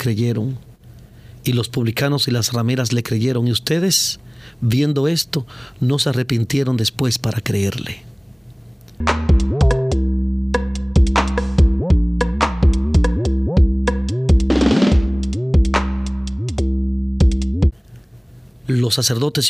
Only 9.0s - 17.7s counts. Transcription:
Already playing: D#2
9.08 clap, closed hi-hat
9.29 C2, kick
9.40 closed hi-hat
9.50 D#3
9.61 C3, kick, closed hi-hat
9.71 cross-stick, closed hi-hat
9.92 C2, closed hi-hat
10.54 cross-stick, closed hi-hat
10.75 closed hi-hat
10.96 C2, kick, closed hi-hat
11.07 closed hi-hat
11.17 clap
11.28 closed hi-hat
11.38 cross-stick, open hi-hat
11.58 C2, kick, closed hi-hat
11.79 G3
11.90 A#1, kick
12.21 cross-stick, closed hi-hat
12.32 D2
12.42 clap, closed hi-hat
12.47 A#1
12.63 C2, kick
12.73 closed hi-hat
12.83 D#2
12.94 A#1, kick, closed hi-hat
13.04 cross-stick, closed hi-hat
13.15 C3
13.25 C2, closed hi-hat
13.46 G3
13.57 C2, kick
13.87 cross-stick, closed hi-hat
14.08 C3, closed hi-hat
14.29 C2, kick, closed hi-hat
14.40 closed hi-hat
14.50 snare
14.56 snare
14.61 snare, closed hi-hat
14.66 snare
14.71 G3, snare, open hi-hat
14.76 snare
14.82 snare
14.87 snare
14.92 C2, kick, closed hi-hat
15.23 closed hi-hat
15.33 C3, closed hi-hat
15.54 C2, kick
15.65 closed hi-hat
15.75 clap
16.07 closed hi-hat
16.28 closed hi-hat
16.37 C3
16.49 C2, closed hi-hat
16.58 C2, closed hi-hat
17.21 C2, kick, closed hi-hat
17.32 closed hi-hat
17.42 closed hi-hat
17.53 G2
17.63 C2, kick

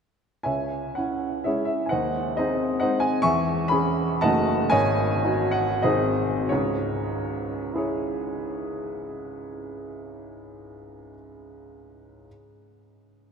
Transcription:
0.43 C#2 C#5 E5 G#5
0.95 C#4 E4 F#5
1.44 G#3 C#4 E4 G#4 C#5 E5
1.65 E5
1.86 F#5 G#5
1.91 D#2 C5 D#5
2.37 C4 D#4 G#4 C5 D#5
2.80 G#3 C4 D#4 C5 D#5 F#5
3.00 G#5
3.22 E2 E5 G#5 C#6
3.68 C#4 G#4 B5
4.21 F#1 A3 D#4 F#4 D#5 F#5 A5
4.70 G#1 C#5 D#5 G#5
5.24 D#4 F#4
5.51 F#5
5.82 G#1 C4 D#4 F#4 G#4 C5 D#5
6.49 C#2 G#2 C#5
7.73 E4 G#4
7.78 C#5

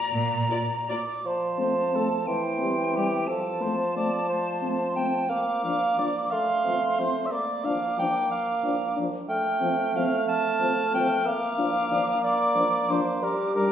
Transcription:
Already playing: D5 A#5
0.13 A#2
0.50 A#3 F4 D5
0.89 A#3 F4 D5
1.25 F3 C5 A5
1.58 A3 C4 C5
1.94 A3 C4 A4
2.27 E3 C5 G5
2.59 G3 C4
2.94 G3 C4 G4
3.27 F3 A4 A5
3.61 A3 C4 C5
3.96 A3 C4 D5
4.29 C5
4.62 A3 C4
4.96 A3 C4 G5
5.29 A#3 F5 D6
5.63 F3 D4 F5
5.98 F3 D4 D5
6.31 A3 F5 C6
6.65 F3 C4
6.99 F3 C4 C5
7.26 E5
7.31 A#3 D5 D6
7.64 F3 D4 F5
7.98 F3 D4 G5
8.31 F5
8.63 F3 D4
8.97 F3 D4
9.29 A3 G5 F6
9.61 F3 C4
9.96 F3 C4 F5 F6
10.28 A5 F6
10.60 F3 C4
10.94 F3 C4 G5
11.26 A#3 F5 D6
11.58 F3 D4
11.91 F3 D4
12.23 D5 D6
12.54 F3 D4
12.90 F3 D4 C5
13.23 G3 A#4 D6
13.55 G3 D4 A#4 D6

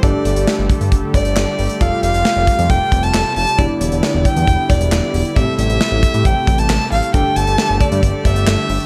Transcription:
Already playing: G3 A3 G4
0.03 G1 D3 D4 G4 A4 D5, kick, closed hi-hat
0.25 G1, closed hi-hat
0.36 G1, closed hi-hat
0.47 snare
0.59 G1
0.70 kick, closed hi-hat
0.81 G2, closed hi-hat
0.92 G1, kick, closed hi-hat
1.14 G1 D5, kick, closed hi-hat
1.25 G1, closed hi-hat
1.36 G1, snare, clap
1.59 G1, open hi-hat
1.70 closed hi-hat
1.81 F1 C3 F4 G4 A4 F5, kick, closed hi-hat
2.03 F1 F5, closed hi-hat
2.14 F1, closed hi-hat
2.25 snare
2.37 F1
2.47 kick, closed hi-hat
2.59 F2, closed hi-hat
2.70 F1 G5, kick, closed hi-hat
2.92 F1, kick, closed hi-hat
3.03 F1 A5, closed hi-hat
3.14 F1 F4 G4 A4, snare, clap
3.36 F1 A5, open hi-hat
3.47 closed hi-hat
3.58 E1 D3 B3 D4 E4 G4 D5, kick, closed hi-hat
3.81 E1 D5, closed hi-hat
3.92 E1, closed hi-hat
4.03 snare
4.14 E1
4.25 G5, kick, closed hi-hat
4.37 E2, closed hi-hat
4.47 E1, kick, closed hi-hat
4.70 E1 D5, kick, closed hi-hat
4.81 E1, closed hi-hat
4.92 E1, snare, clap
5.14 E1, open hi-hat
5.25 closed hi-hat
5.36 A1 C3 A3 C4 G4 A4 E5, kick, closed hi-hat
5.58 A1 E5, closed hi-hat
5.70 A1, closed hi-hat
5.81 snare
5.92 A1
6.03 kick, closed hi-hat
6.14 A2, closed hi-hat
6.25 A1 G5, kick, closed hi-hat
6.47 A1, kick, closed hi-hat
6.58 A1 A5, closed hi-hat
6.69 A1, snare, clap
6.92 A1 F5, open hi-hat
7.03 closed hi-hat
7.14 G1 D3 D4 G4 A4 G5, kick, closed hi-hat
7.36 G1 A5, closed hi-hat
7.47 G1, closed hi-hat
7.58 snare
7.69 G1
7.81 D5, kick, closed hi-hat
7.92 G2, closed hi-hat
8.03 G1, kick, closed hi-hat
8.25 G1 E5, kick, closed hi-hat
8.36 G1, closed hi-hat
8.47 G1, snare, clap
8.69 G1, open hi-hat
8.80 closed hi-hat

